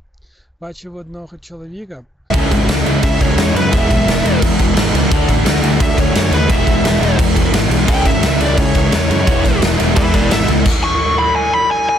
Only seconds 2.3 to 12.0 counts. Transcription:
<<
  \new Staff \with { instrumentName = "Lead electric guitar" } { \time 4/4 \key e \mixolydian \tempo 4 = 173 r2 e''8 cis''4 b'8 | e''2 r2 | r2 e''8 cis''4 b'8 | e''2 r2 |
g''8 e''4 d''8 cis''4 cis''4~ | cis''4 r4 <b' e''>8 <b' d''>8 e''8 r8 | r8 cis'''4 b''8 gis''8 b''8 gis''8 gis''8 | }
  \new Staff \with { instrumentName = "Overdriven electric guitar" } { \time 4/4 \key e \mixolydian <cis gis cis' e'>4. <cis gis cis' e'>2~ <cis gis cis' e'>8 | <e gis b e'>4. <e gis b e'>2~ <e gis b e'>8 | <d a d' fis'>4. <d a d' fis'>2~ <d a d' fis'>8 | <e gis b e'>4. <e gis b e'>2~ <e gis b e'>8 |
<cis gis cis' e'>4. <cis gis cis' e'>2~ <cis gis cis' e'>8 | <e gis b e'>4. <e gis b e'>2~ <e gis b e'>8 | r1 | }
  \new Staff \with { instrumentName = "Distorted electric guitar" } { \clef bass \time 4/4 \key e \mixolydian <cis gis cis'>8 <cis gis>8 <cis gis>8 <cis gis>8 <cis gis>8 <cis gis>8 <cis gis>8 <cis gis>8 | <e gis b>8 <e gis>8 <e gis>8 <e gis>8 <e gis>8 <e gis>8 <e gis>8 <e gis>8 | <d a d'>8 <d a>8 <d a>8 <d a>8 <d a>8 <d a>8 <d a>8 <d a>8 | <e gis b>8 <e gis>8 <e gis>8 <e gis>8 <e gis>8 <e gis>8 <e gis>8 <e gis>8 |
<cis gis cis'>8 <cis gis>8 <cis gis>8 <cis gis>8 <cis gis>8 <cis gis>8 <cis gis>8 <cis gis>8 | <e gis b>8 <e gis>8 <e gis>8 <e gis>8 <e gis>8 <e gis>8 <e gis>8 <e gis>8 | r1 | }
  \new Staff \with { instrumentName = "Picked electric bass" } { \clef bass \time 4/4 \key e \mixolydian cis,8 gis,,8 cis,8 cis,8 cis8 cis,8 e,8 fis,8 | e,,8 b,,8 e,,8 e,,8 e,8 e,,8 gis,,8 cis,8 | d,8 a,,8 d,8 d,8 d8 d,8 fis,8 dis,8 | e,,8 b,,8 e,,8 e,,8 e,8 e,,8 gis,,8 b,,8 |
cis,8 gis,,8 cis,8 cis,8 cis8 cis,8 e,8 fis,8 | e,,8 b,,8 e,,8 e,,8 e,8 e,,8 gis,,8 cis,8 | r1 | }
  \new DrumStaff \with { instrumentName = "Drums" } \drummode { \time 4/4 <cymc bd>8 <cymc bd>8 <cymc sn>8 cymc8 <cymc bd>8 <cymc bd>8 <cymc sn>8 cymc8 | <cymc bd>8 <cymc bd>8 <cymc sn>8 cymc8 <cymc bd>8 <cymc bd>8 <cymc sn>8 cymc8 | <cymc bd>8 <cymc bd>8 <cymc sn>8 cymc8 <cymc bd>8 <cymc bd>8 <cymc sn>8 cymc8 | <cymc bd>8 <cymc bd>8 <cymc sn>8 cymc8 <cymc bd>8 <cymc bd>8 <cymc sn>8 cymc8 |
<cymc bd>8 <cymc bd>8 <cymc sn>8 cymc8 <cymc bd>8 <cymc bd>8 <cymc sn>8 cymc8 | <cymc bd>8 <cymc bd>8 <cymc sn>8 cymc8 <cymc bd>8 <cymc bd>8 <cymc sn>8 cymc8 | <cymc bd>4 r4 r4 r4 | }
>>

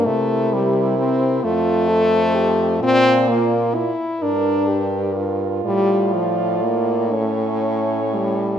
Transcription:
<<
  \new Staff \with { instrumentName = "French horn" } { \time 6/8 \key d \minor \tempo 4. = 43 bes'4. c''4. | d''4 r8 bes'4. | d''4. cis''4. | }
  \new Staff \with { instrumentName = "French horn" } { \time 6/8 \key d \minor e'4. f'8 a'8 g'8 | f'4 r8 bes'8 g'8 f'8~ | f'4. cis'4. | }
  \new Staff \with { instrumentName = "French horn" } { \time 6/8 \key d \minor a8 g8 c'8 a4. | c'8 bes8 e'8 d'4 r8 | g8 f8 bes8 a4 g8 | }
  \new Staff \with { instrumentName = "French horn" } { \clef bass \time 6/8 \key d \minor c4. f,4. | bes,4 r8 g,4. | a,2. | }
>>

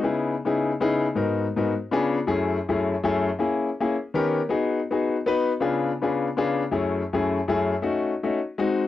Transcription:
\new Staff \with { instrumentName = "Grand piano" } { \time 4/4 \key cis \minor \tempo 4 = 216 <cis b dis' e' gis'>4 r8 <cis b dis' e' gis'>4 r16 <cis b dis' e' gis'>8. r8 | <gis, b dis' fis' ais'>4 r8 <gis, b dis' fis' ais'>8 r8. <cis b d' eis' gis'>8. r8 | <fis, a cis' e' gis'>4 r8 <fis, a cis' e' gis'>4 r16 <fis, a cis' e' gis'>8. r8 | <ais cis' e' gis'>4 r8 <ais cis' e' gis'>8 r8. <dis b cis' g' ais'>8. r8 |
<b dis' fis' gis'>4 r8 <b dis' fis' gis'>4 r16 <b dis' fis' b'>8. r8 | <cis b d' eis' gis'>4 r8 <cis b d' eis' gis'>4 r16 <cis b d' eis' gis'>8. r8 | <fis, a cis' e' gis'>4 r8 <fis, a cis' e' gis'>4 r16 <fis, a cis' e' gis'>8. r8 | <a cis' dis' fis'>4 r8 <a cis' dis' fis'>8 r8. <gis bis dis' fis'>8. r8 | }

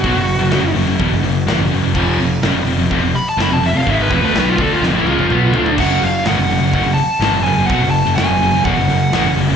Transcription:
<<
  \new Staff \with { instrumentName = "Lead electric guitar" } { \time 4/4 \key fis \minor \tempo 4 = 125 fis'4. r2 r8 | r2 r8 b''16 a''16 b''16 a''16 e''16 f''16 | e''16 b'16 b'16 b'16 b'16 f'16 a'16 f'16 r16 e'16 f'4. | fis''8 eis''8 fis''4 fis''8 a''4 gis''8 |
fis''8 a''8 gis''4 fis''4. r8 | }
  \new Staff \with { instrumentName = "Distorted electric guitar" } { \clef bass \time 4/4 \key fis \minor <b, fis>16 <fis, cis>8 <fis, cis>16 <fis, cis>16 <fis, cis>16 <fis, cis>16 <fis, cis>16 <e, b,>16 <fis, cis>16 <fis, cis>8 <a, e>16 <fis, cis>16 <fis, cis>16 <fis, cis>16 | <f, c f>8 <f, c>8 <fis, cis>16 <f, c>16 <f, c>16 <f, c>16 <f, c>16 <f, c>16 r8 <fis, cis>16 <f, c>16 <f, c>16 <f, c>16 | <gis, dis gis>8 <f, c>16 <d a>16 <b, fis b>8 <d a d'>8 <f, c>16 <a, e>16 <cis gis>16 <f, c>16 <b, fis b>8 <d a d'>8 | <fis, cis fis>8 <fis, cis>8 <gis, dis>16 <fis, cis>16 <fis, cis>16 <fis, cis>16 <fis, cis>16 <fis, cis>16 r8 <gis, dis>16 <fis, cis>16 <fis, cis>16 <fis, cis>16 |
<b, fis>16 <fis, cis>8 <fis, cis>16 <fis, cis>16 <fis, cis>16 <fis, cis>16 <fis, cis>16 <e, b,>16 <fis, cis>16 <fis, cis>8 <a, e>16 <fis, cis>16 <fis, cis>16 <fis, cis>16 | }
  \new Staff \with { instrumentName = "Distorted electric guitar" } { \clef bass \time 4/4 \key fis \minor <b, fis>16 <fis, cis>8 <fis, cis>16 <fis, cis>16 <fis, cis>16 <fis, cis>16 <fis, cis>16 <e, b,>16 <fis, cis>16 <fis, cis>8 <a, e>16 <fis, cis>16 <fis, cis>16 <fis, cis>16 | <f, c f>8 <f, c>8 <fis, cis>16 <f, c>16 <f, c>16 <f, c>16 <f, c>16 <f, c>16 r8 <fis, cis>16 <f, c>16 <f, c>16 <f, c>16 | <gis, dis gis>8 <f, c>16 <d a>16 <b, fis b>8 <d a d'>8 <f, c>16 <a, e>16 <cis gis>16 <f, c>16 <b, fis b>8 <d a d'>8 | <fis, cis fis>8 <fis, cis>8 <gis, dis>16 <fis, cis>16 <fis, cis>16 <fis, cis>16 <fis, cis>16 <fis, cis>16 r8 <gis, dis>16 <fis, cis>16 <fis, cis>16 <fis, cis>16 |
<b, fis>16 <fis, cis>8 <fis, cis>16 <fis, cis>16 <fis, cis>16 <fis, cis>16 <fis, cis>16 <e, b,>16 <fis, cis>16 <fis, cis>8 <a, e>16 <fis, cis>16 <fis, cis>16 <fis, cis>16 | }
  \new Staff \with { instrumentName = "Overdriven electric guitar" } { \clef bass \time 4/4 \key fis \minor <b, fis>16 <fis, cis>8 <fis, cis>16 <fis, cis>16 <fis, cis>16 <fis, cis>16 <fis, cis>16 <e, b,>16 <fis, cis>16 <fis, cis>8 <a, e>16 <fis, cis>16 <fis, cis>16 <fis, cis>16 | <f, c f>8 <f, c>8 <fis, cis>16 <f, c>16 <f, c>16 <f, c>16 <f, c>16 <f, c>16 r8 <fis, cis>16 <f, c>16 <f, c>16 <f, c>16 | <gis, dis gis>8 <f, c>16 <d a>16 <b, fis b>8 <d a d'>8 <f, c>16 <a, e>16 <cis gis>16 <f, c>16 <b, fis b>8 <d a d'>8 | <fis, cis fis>8 <fis, cis>8 <gis, dis>16 <fis, cis>16 <fis, cis>16 <fis, cis>16 <fis, cis>16 <fis, cis>16 r8 <gis, dis>16 <fis, cis>16 <fis, cis>16 <fis, cis>16 |
<b, fis>16 <fis, cis>8 <fis, cis>16 <fis, cis>16 <fis, cis>16 <fis, cis>16 <fis, cis>16 <e, b,>16 <fis, cis>16 <fis, cis>8 <a, e>16 <fis, cis>16 <fis, cis>16 <fis, cis>16 | }
  \new Staff \with { instrumentName = "Picked electric bass" } { \clef bass \time 4/4 \key fis \minor b,,16 fis,,8 fis,,16 fis,,16 fis,,16 fis,,16 fis,,16 e,,16 fis,,16 fis,,8 a,,16 fis,,16 fis,,16 fis,,16 | f,,8 f,,8 fis,,16 f,,16 f,,16 f,,16 f,,16 f,,16 r8 fis,,16 f,,16 f,,16 f,,16 | gis,,8 f,,16 d,16 b,,8 d,8 f,,16 a,,16 cis,16 f,,16 b,,8 d,8 | fis,,8 fis,,8 gis,,16 fis,,16 fis,,16 fis,,16 fis,,16 fis,,16 r8 gis,,16 fis,,16 fis,,16 fis,,16 |
b,,16 fis,,8 fis,,16 fis,,16 fis,,16 fis,,16 fis,,16 e,,16 fis,,16 fis,,8 a,,16 fis,,16 fis,,16 fis,,16 | }
  \new DrumStaff \with { instrumentName = "Drums" } \drummode { \time 4/4 <hho bd>8 hho8 <hho sn>8 hho8 <hho bd>8 hho8 <hho sn>8 hho8 | <cymc bd>8 hho8 <hho sn>8 hho8 <hho bd>8 hho8 <hho sn>8 hho8 | <hho bd>8 <hho bd>8 <hho sn>8 <hho bd>8 sn8 tommh16 tommh16 toml8 tomfh16 tomfh16 | <cymc bd>8 hho8 <hho sn>8 hho8 <hho bd>8 hho8 <hho sn>8 hho8 |
<hho bd>8 hho8 <hho sn>8 hho8 <hho bd>8 hho8 <hho sn>8 hho8 | }
>>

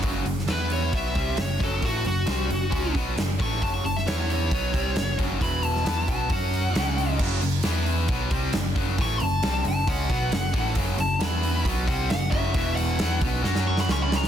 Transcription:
<<
  \new Staff \with { instrumentName = "Lead electric guitar" } { \time 4/4 \key e \lydian \tempo 4 = 134 r4 b'8 cis''8 e''4 cis''8 a'8 | fis'8 fis'2 r4 cis'''8 | a''16 cis'''16 a''16 e''16 cis''8 cis''2 r8 | b''8 a''4 a''8 fis''2 |
r1 | cis'''8 a''4 a''8 fis''2 | r8 a''8 b''4 r8 fis''8 fis''8 e''8~ | e''8 fis''4 r4 cis'''16 b''16 cis'''16 b''16 ais''8 | }
  \new Staff \with { instrumentName = "Distorted electric guitar" } { \clef bass \time 4/4 \key e \lydian <fis, cis fis>8 <fis, cis>8 <e b e'>4 <b, fis b>8 <bis, g bis>8 <fis, cis>8 <fis, cis fis>8 | <a, e a>8 <fis, cis>8 <bis, g bis>8 <fis, cis>8 <cis gis cis'>8 <b, fis b>8 <fis, cis>8 <a, e a>8 | <fis, cis fis>8 <fis, cis>8 <e b e'>4 <b, fis b>8 <bis, g bis>8 <fis, cis>8 <fis, cis fis>8 | <e, b, e>4 <e b e'>8 <b, fis b>8 <fis cis' fis'>4 <cis gis cis'>4 |
<fis, cis fis>8 <fis, cis>8 <e b e'>4 <b, fis b>8 <bis, g bis>8 <fis, cis>8 <fis, cis fis>8 | <a, e a>8 <fis, cis>8 <bis, g bis>8 <fis, cis>8 <cis gis cis'>8 <b, fis b>8 <fis, cis>8 <a, e a>8 | <fis, cis fis>8 <fis, cis>8 <e b e'>4 <b, fis b>8 <bis, g bis>8 <fis, cis>8 <fis, cis fis>8 | <e, b, e>4 <e b e'>8 <b, fis b>8 <fis cis' fis'>4 <cis gis cis'>4 | }
  \new Staff \with { instrumentName = "Overdriven electric guitar" } { \clef bass \time 4/4 \key e \lydian <fis, cis fis>8 <fis, cis>8 <e b e'>4 <b, fis b>8 <bis, g bis>8 <fis, cis>8 <fis, cis fis>8 | <a, e a>8 <fis, cis>8 <bis, g bis>8 <fis, cis>8 <cis gis cis'>8 <b, fis b>8 <fis, cis>8 <a, e a>8 | <fis, cis fis>8 <fis, cis>8 <e b e'>4 <b, fis b>8 <bis, g bis>8 <fis, cis>8 <fis, cis fis>8 | <e, b, e>4 <e b e'>8 <b, fis b>8 <fis cis' fis'>4 <cis gis cis'>4 |
<fis, cis fis>8 <fis, cis>8 <e b e'>4 <b, fis b>8 <bis, g bis>8 <fis, cis>8 <fis, cis fis>8 | <a, e a>8 <fis, cis>8 <bis, g bis>8 <fis, cis>8 <cis gis cis'>8 <b, fis b>8 <fis, cis>8 <a, e a>8 | <fis, cis fis>8 <fis, cis>8 <e b e'>4 <b, fis b>8 <bis, g bis>8 <fis, cis>8 <fis, cis fis>8 | <e, b, e>4 <e b e'>8 <b, fis b>8 <fis cis' fis'>4 <cis gis cis'>4 | }
  \new Staff \with { instrumentName = "Picked electric bass" } { \clef bass \time 4/4 \key e \lydian fis,,8 fis,,8 e,4 b,,8 bis,,8 fis,,8 fis,,8 | a,,8 fis,,8 bis,,8 fis,,8 cis,8 b,,8 fis,,8 a,,8 | fis,,8 fis,,8 e,4 b,,8 bis,,8 fis,,8 fis,,8 | e,,4 e,8 b,,8 fis,4 cis,4 |
fis,,8 fis,,8 e,4 b,,8 bis,,8 fis,,8 fis,,8 | a,,8 fis,,8 bis,,8 fis,,8 cis,8 b,,8 fis,,8 a,,8 | fis,,8 fis,,8 e,4 b,,8 bis,,8 fis,,8 fis,,8 | e,,4 e,8 b,,8 fis,4 cis,4 | }
  \new DrumStaff \with { instrumentName = "Drums" } \drummode { \time 4/4 <hho bd>8 hho16 sn16 <hho sn>8 hho8 <hho bd>8 <hho bd>8 <hho sn>8 <hho bd>8 | <hho bd>8 hho8 <hho sn>8 hho8 <hho bd>8 <hho bd>8 <hho sn>8 <hho bd>8 | <hho bd>8 hho16 sn16 <hho sn>8 hho8 <hho bd>8 <hho bd>8 <hho sn>8 <hho bd>8 | <hho bd>8 hho16 sn16 <hho sn>8 <hho bd>8 <hho bd>8 hho8 <hho sn>8 hho8 |
<cymc bd>8 hho8 <hho sn>8 hho8 <hho bd>8 <hho bd>8 <hho sn>8 <hho bd>8 | <hho bd>8 hho8 <hho sn>8 hho8 <hho bd>8 <hho bd>8 <hho sn>8 <hho bd>8 | <hho bd>8 hho8 <hho sn>8 hho8 <hho bd>8 <hho bd>8 <hho sn>8 <hho bd>8 | <hho bd>8 hho8 <hho sn>8 <hho bd>8 sn16 sn8 sn16 sn8 sn16 sn16 | }
>>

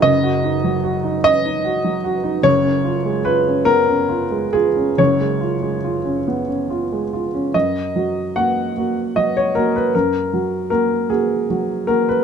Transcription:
\new Staff \with { instrumentName = "Upright piano" } { \time 6/8 \key dis \minor \tempo 4. = 50 << { dis''4. dis''4. | cis''4 b'8 ais'4 gis'8 | cis''4. r4. | dis''4 fis''4 dis''16 cis''16 ais'16 b'16 |
ais'4 ais'8 gis'4 ais'16 b'16 | } \\ { <fis,, fis, dis'>16 fis'16 dis'16 fis16 fis'16 dis'16 cis'16 dis'16 fis'16 fis16 fis'16 dis'16 | <fis,, fis,>16 cis'16 eis'16 gis16 eis'16 cis'16 b16 cis'16 eis'16 gis16 eis'16 cis'16 | <fis,, fis,>16 gis16 eis'16 gis16 eis'16 cis'16 b16 cis'16 eis'16 gis16 eis'16 cis'16 | fis,8 <fis fis'>8 <ais fis'>8 <ais fis'>8 <fis fis'>8 <ais fis'>8 |
fis,8 <fis fis'>8 <ais fis'>8 <ais fis'>8 <fis fis'>8 <ais fis'>8 | } >> }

